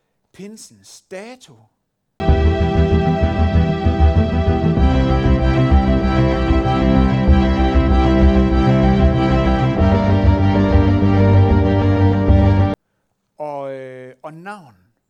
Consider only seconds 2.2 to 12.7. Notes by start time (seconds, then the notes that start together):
Already playing: G3 E4 G4 E5
2.27 E1 E2 E3 B3, taiko
2.43 E2 A3 E4
2.58 E1 E2 B3 E4
2.74 E2 E3 B3, taiko
2.89 E1 E2 A3 E4
3.05 E2 E3 B3
3.21 E1 E2 E3 B3, taiko
3.36 E2 A3 E4
3.52 E1 E2 E3 B3
3.69 E3
3.84 E1 E2 G3 B3
3.99 E2 E3 B3, taiko
4.15 E1 E2 E3 A3 B3
4.30 E2 G3 B3
4.46 E1 E2 E3 B3
4.62 E2 E3 A3 B3
4.77 C2 C3 G3 C4 E4 G4 C5 G5, taiko
4.93 C2 C4 E4 E5
5.08 C2 C4 E4 G4 G5
5.24 C2 C3 C4 E4 E5, taiko
5.40 C2 C4 E4 G4 G5
5.55 C3 G3 C4 E4 E5
5.71 C2 C3 E4 G4 G5, taiko
5.87 C2 C4 E4 E5
6.01 C2 C3 E4 G4 G5
6.17 C3 C4 E4 E5
6.33 C2 E3 E4 G4 G5
6.48 C2 C3 C4 E4 E5, taiko
6.64 C2 C3 G3 E4 G4 G5
6.80 C2 E3 C4 E4 E5
6.94 C2 C3 E4 G4 G5
7.11 C3 G3 C4 E4 E5
7.26 C2 C3 E4 G4 C5 G5, taiko
7.42 C2 C4 E4 E5
7.57 C2 C4 E4 G4 G5
7.74 C2 C3 C4 E4 E5, taiko
7.89 C2 C4 E4 G4 E5 G5
8.05 C3 G3 C4 E4 E5
8.20 C2 C3 E4 G4 G5, taiko
8.35 C2 C4 E4 E5
8.51 C2 C3 E4 G4 G5
8.67 C3 C4 E4 E5
8.83 C2 E3 E4 G4 G5
8.98 C2 C3 C4 E4 E5, taiko
9.13 C2 C3 G3 E4 G4 G5
9.30 C2 E3 C4 E4 E5
9.45 C2 C3 E4 G4 G5
9.61 C3 G3 C4 E4 E5
9.76 G1 G2 G3 A#3 D4 G4 A#4 E5, taiko
9.92 G2 A#3 G4 A#4 D5
10.08 G2 G3 G4 A#4
10.23 G2 G3 A#3 A#4 D5, taiko
10.39 G1 G2 G3 G4 A#4
10.54 G3 A#3 D4 A#4 D5
10.70 G2 G3 G4 A#4, taiko
10.86 G2 A#3 G4 A#4 D5
11.02 G1 G2 G3 G4 A#4
11.17 G3 A#3 A#4 D5
11.33 G2 G3 A#3 G4 A#4
11.48 G2 G3 A#3 A#4 D5, taiko
11.64 G1 G2 G3 D4 G4 A#4
11.80 G2 A#3 A#4 D5
11.96 G2 G3 G4 A#4
12.10 G3 A#3 D4 A#4 D5
12.25 G1 G2 G3 G4 A#4 D5, taiko
12.42 G2 A#3 G4 A#4 D5
12.58 G2 G3 G4 A#4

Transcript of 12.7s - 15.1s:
og, øh, og navn